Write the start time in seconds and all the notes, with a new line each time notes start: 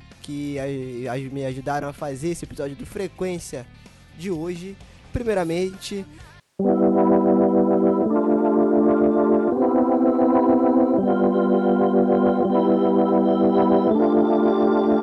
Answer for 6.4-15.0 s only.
6.59 G3
6.64 B3 G4
6.69 E4
8.05 A3
8.10 D4
8.15 F4
9.52 B3
9.57 C4
9.62 E4
10.98 G3
11.03 B3
11.08 F4
12.45 G3
12.50 B3
12.55 E4
13.90 A3
13.95 D4
14.00 F4